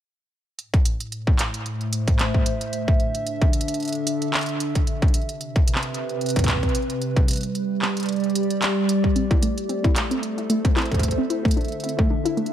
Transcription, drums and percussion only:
0.59 closed hi-hat
0.74 kick, closed hi-hat
0.85 closed hi-hat
1.00 closed hi-hat
1.12 closed hi-hat
1.27 kick
1.39 clap, closed hi-hat
1.54 closed hi-hat
1.66 closed hi-hat
1.81 closed hi-hat
1.93 closed hi-hat
2.08 kick, closed hi-hat
2.19 clap, closed hi-hat
2.34 kick
2.46 closed hi-hat
2.61 closed hi-hat
2.73 closed hi-hat
2.88 kick
3.00 closed hi-hat
3.15 closed hi-hat
3.27 closed hi-hat
3.41 kick, closed hi-hat
3.53 closed hi-hat
3.61 closed hi-hat
3.68 closed hi-hat
3.74 closed hi-hat
3.80 closed hi-hat
3.83 closed hi-hat
3.85 closed hi-hat
3.88 closed hi-hat
3.92 closed hi-hat
3.95 closed hi-hat
4.07 closed hi-hat
4.22 closed hi-hat
4.34 clap, closed hi-hat
4.36 closed hi-hat
4.39 closed hi-hat
4.41 closed hi-hat
4.46 closed hi-hat
4.49 closed hi-hat
4.60 closed hi-hat
4.75 kick, closed hi-hat
4.87 closed hi-hat
5.02 kick, closed hi-hat
5.08 closed hi-hat
5.14 closed hi-hat
5.22 closed hi-hat
5.29 closed hi-hat
5.41 closed hi-hat
5.56 kick, closed hi-hat
5.68 closed hi-hat
5.75 clap
5.83 closed hi-hat
5.94 closed hi-hat
6.09 closed hi-hat
6.21 closed hi-hat
6.26 closed hi-hat
6.29 closed hi-hat
6.36 kick, closed hi-hat
6.39 kick, closed hi-hat
6.44 kick, closed hi-hat
6.48 kick, clap, closed hi-hat
6.53 kick
6.57 kick
6.63 kick, closed hi-hat
6.69 closed hi-hat
6.75 closed hi-hat
6.82 closed hi-hat
6.90 closed hi-hat
7.02 closed hi-hat
7.16 kick, closed hi-hat
7.28 closed hi-hat
7.31 closed hi-hat
7.33 closed hi-hat
7.36 closed hi-hat
7.41 closed hi-hat
7.43 closed hi-hat
7.55 closed hi-hat
7.82 clap
7.97 closed hi-hat
8.00 closed hi-hat
8.03 closed hi-hat
8.06 closed hi-hat
8.09 closed hi-hat
8.12 closed hi-hat
8.16 closed hi-hat
8.20 closed hi-hat
8.24 closed hi-hat
8.30 closed hi-hat
8.35 closed hi-hat
8.43 closed hi-hat
8.50 closed hi-hat
8.62 clap, closed hi-hat
8.89 closed hi-hat
9.04 kick
9.16 closed hi-hat
9.31 kick, closed hi-hat
9.43 closed hi-hat
9.58 closed hi-hat
9.69 closed hi-hat
9.84 kick, closed hi-hat
9.96 clap, closed hi-hat
10.11 closed hi-hat
10.23 closed hi-hat
10.38 closed hi-hat
10.50 closed hi-hat
10.65 kick, closed hi-hat
10.77 clap, closed hi-hat
10.82 closed hi-hat
10.86 closed hi-hat
10.91 kick, closed hi-hat
10.94 kick, closed hi-hat
10.99 kick, closed hi-hat
11.03 kick, closed hi-hat
11.08 kick, closed hi-hat
11.12 kick
11.30 closed hi-hat
11.45 kick, closed hi-hat
11.48 closed hi-hat
11.51 closed hi-hat
11.54 closed hi-hat
11.57 closed hi-hat
11.61 closed hi-hat
11.65 closed hi-hat
11.68 closed hi-hat
11.72 closed hi-hat
11.80 closed hi-hat
11.84 closed hi-hat
11.89 closed hi-hat
11.99 kick
12.26 closed hi-hat
12.37 closed hi-hat
12.46 closed hi-hat

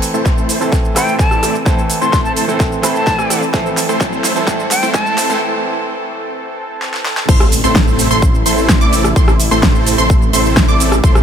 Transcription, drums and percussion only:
0.02 open hi-hat, shaker
0.14 shaker
0.26 kick, snare, shaker
0.38 shaker
0.49 open hi-hat, shaker
0.61 shaker
0.72 kick, snare, shaker
0.85 shaker
0.96 cross-stick, open hi-hat, shaker
1.08 shaker
1.19 kick, snare, shaker
1.31 cross-stick, shaker
1.43 cross-stick, open hi-hat, shaker
1.55 shaker
1.66 kick, snare, shaker
1.78 shaker
1.90 open hi-hat, shaker
2.02 shaker
2.13 kick, snare, shaker
2.25 shaker
2.36 open hi-hat, shaker
2.49 shaker
2.60 kick, snare, shaker
2.72 shaker
2.83 cross-stick, open hi-hat, shaker
2.96 shaker
3.07 kick, snare, shaker
3.19 cross-stick, shaker
3.30 cross-stick, open hi-hat, shaker
3.43 shaker
3.54 kick, snare, shaker
3.66 shaker
3.77 snare, open hi-hat, shaker
3.89 shaker
4.00 kick, snare, shaker
4.13 shaker
4.24 snare, open hi-hat, shaker
4.36 shaker
4.47 kick, snare, shaker
4.60 shaker
4.71 snare, open hi-hat, shaker
4.83 shaker
4.94 kick, snare, shaker
5.07 shaker
5.18 snare, open hi-hat, shaker
5.30 shaker
6.82 snare
6.93 snare
7.05 snare
7.17 snare
7.29 kick, crash, shaker
7.40 cross-stick, shaker
7.52 open hi-hat, shaker
7.64 shaker
7.75 kick, snare, shaker
7.88 shaker
7.99 open hi-hat, shaker
8.11 shaker
8.22 kick, shaker
8.35 shaker
8.46 open hi-hat, shaker
8.58 shaker
8.69 kick, snare, shaker
8.82 shaker
8.93 open hi-hat, shaker
9.04 cross-stick, shaker
9.16 kick, shaker
9.28 cross-stick, shaker
9.40 open hi-hat, shaker
9.52 shaker
9.63 kick, snare, shaker
9.75 shaker
9.86 open hi-hat, shaker
9.99 shaker
10.10 kick, shaker
10.22 shaker
10.33 open hi-hat, shaker
10.46 shaker
10.57 kick, snare, shaker
10.69 shaker
10.80 open hi-hat, shaker
10.92 cross-stick, shaker
11.04 kick, shaker
11.15 cross-stick, shaker

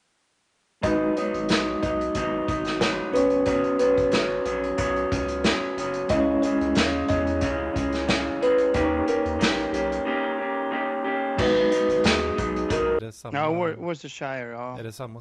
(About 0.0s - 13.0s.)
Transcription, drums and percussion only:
0.83 kick, closed hi-hat
1.17 closed hi-hat
1.34 closed hi-hat
1.49 snare, closed hi-hat
1.83 kick, closed hi-hat
2.01 closed hi-hat
2.15 kick, closed hi-hat
2.48 kick, closed hi-hat
2.65 snare, closed hi-hat
2.81 snare, closed hi-hat
3.15 closed hi-hat
3.30 closed hi-hat
3.46 kick, closed hi-hat
3.64 closed hi-hat
3.79 closed hi-hat
3.98 kick, closed hi-hat
4.12 snare, closed hi-hat
4.46 closed hi-hat
4.64 closed hi-hat
4.78 kick, closed hi-hat
4.96 closed hi-hat
5.12 kick, closed hi-hat
5.28 closed hi-hat
5.44 snare, closed hi-hat
5.78 closed hi-hat
5.94 closed hi-hat
6.09 kick, closed hi-hat
6.43 closed hi-hat
6.61 closed hi-hat
6.75 snare, closed hi-hat
7.08 kick, closed hi-hat
7.27 closed hi-hat
7.41 kick, closed hi-hat
7.76 kick, closed hi-hat
7.92 snare, closed hi-hat
8.08 snare, closed hi-hat
8.42 closed hi-hat
8.58 closed hi-hat
8.74 kick, closed hi-hat
9.08 closed hi-hat
9.26 closed hi-hat
9.41 snare, closed hi-hat
9.59 closed hi-hat
9.74 closed hi-hat
9.92 closed hi-hat
11.38 kick, crash
11.72 closed hi-hat
11.90 closed hi-hat
12.04 snare, closed hi-hat
12.38 kick, closed hi-hat
12.56 closed hi-hat
12.70 kick, closed hi-hat

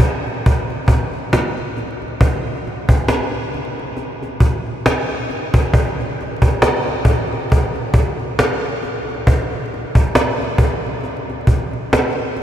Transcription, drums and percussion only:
0.27 cajon slap
0.46 cajon bass
0.70 cajon slap
0.88 cajon bass
1.13 cajon slap
1.33 cajon slap
1.58 cajon slap
1.77 cajon slap
2.02 cajon slap
2.21 cajon bass
2.47 cajon slap
2.67 cajon slap
2.89 cajon bass
3.08 cajon slap
3.35 cajon slap
3.54 cajon slap
3.80 cajon slap
3.97 cajon slap
4.23 cajon slap
4.40 cajon bass
4.66 cajon slap
4.86 cajon slap
5.11 cajon slap
5.30 cajon slap
5.54 cajon bass
5.74 cajon bass
6.00 cajon slap
6.21 cajon slap
6.42 cajon bass
6.62 cajon slap
6.88 cajon slap
7.05 cajon bass
7.33 cajon slap
7.52 cajon bass
7.76 cajon slap
7.94 cajon bass
8.20 cajon slap
8.39 cajon slap
8.64 cajon slap
8.83 cajon slap
9.09 cajon slap
9.27 cajon bass
9.53 cajon slap
9.74 cajon slap
9.95 cajon bass
10.15 cajon slap
10.41 cajon slap
10.58 cajon bass
10.86 cajon slap
11.04 cajon slap
11.30 cajon slap
11.47 cajon bass
11.73 cajon slap
11.93 cajon slap
12.17 cajon slap
12.37 cajon slap

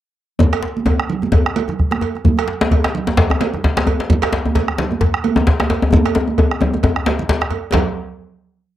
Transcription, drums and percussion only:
0.39 bombo low, djembe tone, high conga, low conga, djembe bass
0.53 bombo rim, cowbell, djembe tone, high conga
0.63 bombo rim, djembe slap, high conga
0.77 high conga
0.86 bombo low, cowbell, djembe tone
1.00 bombo rim, high conga
1.10 high conga, low conga
1.22 djembe tone, high conga
1.32 bombo low, cowbell, djembe slap, djembe tone, djembe bass
1.46 bombo rim
1.56 cowbell, high conga
1.68 bombo rim, djembe tone, low conga
1.79 bombo rim, bombo low, high conga
1.91 bombo rim, djembe slap, high conga
2.01 cowbell, djembe tone
2.15 bombo rim, djembe slap, high conga
2.25 bombo low, high conga, djembe bass, low conga
2.37 bombo rim, cowbell, high conga, djembe tone
2.48 bombo rim, djembe slap, high conga
2.61 djembe slap, high conga
2.71 bombo low, cowbell, djembe tone
2.84 bombo rim, djembe slap, high conga
2.95 high conga, low conga
3.07 djembe slap, high conga, djembe tone
3.17 bombo low, cowbell, djembe slap, djembe bass
3.30 bombo rim, djembe tone
3.41 cowbell, djembe slap, high conga
3.53 bombo rim, djembe tone, low conga
3.64 bombo rim, bombo low, djembe slap, high conga
3.77 bombo rim, djembe slap, high conga
3.87 cowbell, djembe tone
4.00 bombo rim, djembe slap, high conga
4.10 bombo low, high conga, low conga, djembe bass
4.22 bombo rim, cowbell, djembe slap, djembe tone
4.33 bombo rim, djembe slap, high conga
4.45 djembe tone, high conga
4.55 bombo low, cowbell, djembe slap, djembe tone
4.68 bombo rim, high conga
4.78 djembe slap, high conga, low conga
4.91 djembe tone, high conga
5.01 bombo low, cowbell, djembe slap, djembe bass
5.14 bombo rim
5.24 cowbell, high conga
5.36 bombo rim, djembe tone, low conga
5.47 bombo rim, bombo low, djembe slap
5.60 bombo rim, djembe slap, high conga
5.70 cowbell, djembe slap, djembe tone
5.82 bombo rim, djembe tone
5.92 bombo low, djembe slap, djembe tone, high conga, djembe bass, low conga
6.06 bombo rim, cowbell, djembe slap, djembe tone
6.15 djembe slap, djembe tone, high conga
6.28 high conga
6.38 bombo low, cowbell, djembe slap, djembe tone, high conga
6.51 bombo rim
6.61 djembe tone, low conga
6.73 djembe slap, djembe tone, high conga
6.83 bombo rim, bombo low, cowbell, djembe slap, djembe tone, djembe bass
6.96 bombo rim
7.06 cowbell, djembe slap, high conga
7.19 djembe tone, high conga, low conga
7.29 bombo low, djembe slap
7.41 bombo rim, djembe slap
7.50 cowbell, djembe tone, high conga
7.72 bombo low, cowbell, djembe slap, djembe bass, low conga

